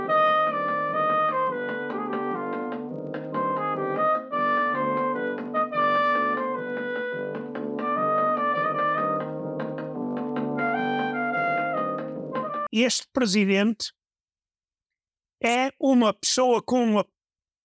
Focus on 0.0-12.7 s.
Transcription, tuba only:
\new Staff \with { instrumentName = "Tuba" } { \clef bass \time 7/8 \tempo 4 = 149 g,,4 g,4 g,,4. | g,,4 d,4 g,,4. | g,,4 g,4 g,,4. | g,,4 d,4 g,,4. |
g,,4 d,4 g,,4. | g,,4 d,4 g,,4. | g,,4 g,4 g,,4. | g,,4 d,4 g,,4. |
g,,4 g,4 g,,4. | }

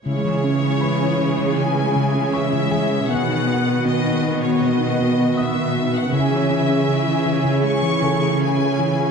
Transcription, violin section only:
\new Staff \with { instrumentName = "Violin section" } { \time 4/4 \key cis \minor \tempo 4 = 79 cis''2 gis''4 e''4 | fis''4 dis''8. cis''16 dis''4 e''8. fis''16 | e''2 cis'''4 gis''4 | }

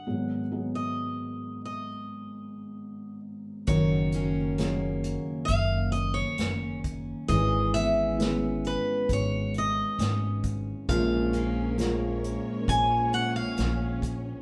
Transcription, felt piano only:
<<
  \new Staff \with { instrumentName = "Felt piano" } { \time 4/4 \key fis \major \tempo 4 = 67 <fis b dis' gis'>8 <fis b dis' gis'>4. r2 | <fis cis' dis' ais'>8. r16 <fis cis' dis' gis'>4. r4. | <gis cis' e' b'>8. r16 <gis cis' e' b'>4. r4. | <gis cis' eis' ais'>8. r16 <gis cis' eis' ais'>4. r4. | }
  \new Staff \with { instrumentName = "Felt piano" } { \clef bass \time 4/4 \key fis \major <gis,, gis,>1 | <fis,, fis,>1 | <gis,, gis,>1 | <ais,, ais,>1 | }
>>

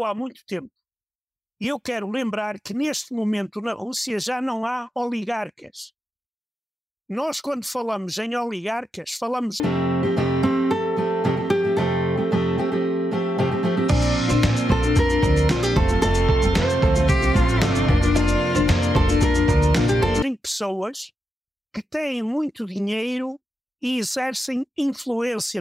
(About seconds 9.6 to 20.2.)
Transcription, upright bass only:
\new Staff \with { instrumentName = "Upright bass" } { \clef bass \time 4/4 \key bes \major \tempo 4 = 113 r1 | r1 | bes,,8 r16 bes,,16 bes,8 bes,,8 f,8 d,8 bes,,8 f,,8 | f,,8 r16 f,,16 f,8 d,8 c,8 a,,8 g,,8 f,,8~ |
f,,8 r16 f,,16 f,8 f,,8 f,8 d,8 bes,,8 f,,8 | }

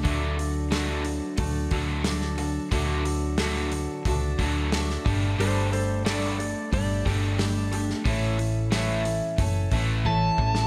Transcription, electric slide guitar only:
\new Staff \with { instrumentName = "Electric slide guitar" } { \time 4/4 \key d \major \tempo 4 = 90 r1 | r1 | <a' c''>8 <a' c''>8 <a' d''>8 <a' d''>8 d''8 r4. | r1 | }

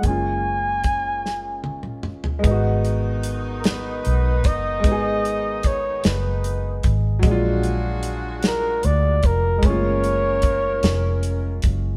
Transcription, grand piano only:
\new Staff \with { instrumentName = "Grand piano" } { \time 6/8 \key gis \dorian \tempo 4. = 50 <gis ais cis' eis'>2. | <gis b dis' fis'>2. | <gis b dis' gis'>2. | <fis gis d' eis'>2. |
<gis a ais cis' eis'>2. | }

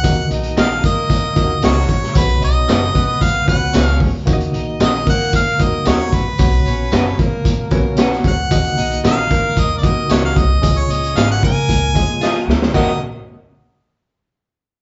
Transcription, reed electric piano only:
\new Staff \with { instrumentName = "Reed electric piano" } { \time 4/4 \key ees \minor \tempo 4 = 113 <ees bes ees' ges' ees''>4. r4 <bes ees' f' ges' ees''>4 r8 | <b, b cis' fis' cis''>4. r4 <b cis' fis' cis''>4 r8 | <ees bes ees' ges' des'' ees''>4. r4 <bes ees' ges' ees''>4 r8 | <b, b cis' fis' cis''>4. r4 <b cis' fis' cis''>4 r8 |
<ees bes ees' ges' ees''>4. r4 <bes ees' ges' ees''>4 r8 | <des des' f' aes' ees''>4. r4 <des' f' aes' ees''>4 r8 | <ees, bes ges' ees''>8 r2. r8 | }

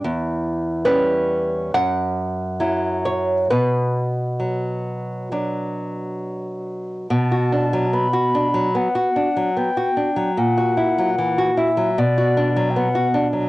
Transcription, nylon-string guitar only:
\new Staff \with { instrumentName = "Nylon-string guitar" } { \time 4/4 \key b \minor \tempo 4 = 73 << { r4 b'4 fis''4. cis''8 | b'2.~ b'8 r8 | r1 | r1 | } \\ { e,4 <g cis'>4 fis,4 <fis e'>4 | b,4 fis4 <fis d'>2 | b,16 fis'16 d'16 fis16 b16 fis'16 d'16 fis16 b16 fis'16 d'16 fis16 b16 fis'16 d'16 fis16 | ais,16 fis'16 e'16 fis16 e16 fis'16 e'16 fis16 b,16 fis'16 d'16 fis16 b16 fis'16 d'16 fis16 | } >> }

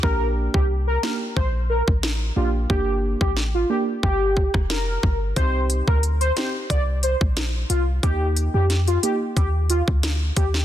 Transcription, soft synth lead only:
\new Staff \with { instrumentName = "Soft synth lead" } { \time 4/4 \key g \minor \tempo 4 = 90 bes'8 r16 g'16 r16 bes'16 bes'16 r16 c''16 r16 bes'16 r8. f'16 r16 | g'8 r16 g'16 r16 f'16 g'16 r16 g'8. r16 bes'8. r16 | c''8 r16 bes'16 r16 c''16 c''16 r16 d''16 r16 c''16 r8. f'16 r16 | g'8 r16 g'16 r16 f'16 g'16 r16 g'16 r16 f'16 r8. g'16 r16 | }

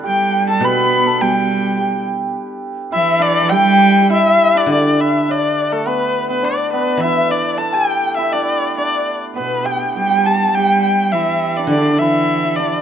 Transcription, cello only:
\new Staff \with { instrumentName = "Cello" } { \clef bass \time 2/4 \tempo 4 = 103 g4 b4 | g4. r8 | r4 e4 | g4. r8 |
r2 | r2 | r2 | r2 |
b,4 g4 | g4 e4 | d8 e4. | }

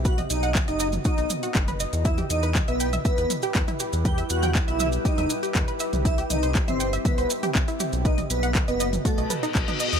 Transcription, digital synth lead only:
\new Staff \with { instrumentName = "Digital synth lead" } { \time 4/4 \key e \minor \tempo 4 = 120 fis''16 r16 dis''8 r16 dis''8 r16 dis''8 r4. | e''16 r16 dis''8 r16 b'8 r16 b'8 r4. | g''16 r16 fis''8 r16 e''8 r16 dis''8 r4. | e''16 r16 dis''8 r16 c''8 r16 b'8 r4. |
dis''16 r16 b'8 r16 b'8 r16 a'8 r4. | }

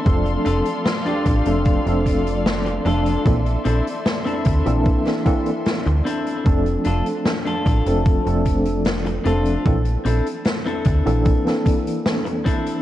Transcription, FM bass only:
\new Staff \with { instrumentName = "FM bass" } { \clef bass \time 4/4 \key f \major \tempo 4 = 75 f,,8 f,,16 r8. a,,16 f,,8 f,,4~ f,,16 f,,8 | bes,,8 bes,,16 r8. d,16 bes,,8 r4 d,16 r8 | f,,8 f,,16 r8. a,,16 f,,8 f,,4~ f,,16 f,,8 | bes,,8 bes,,16 r8. d,16 bes,,8 r4. r16 | }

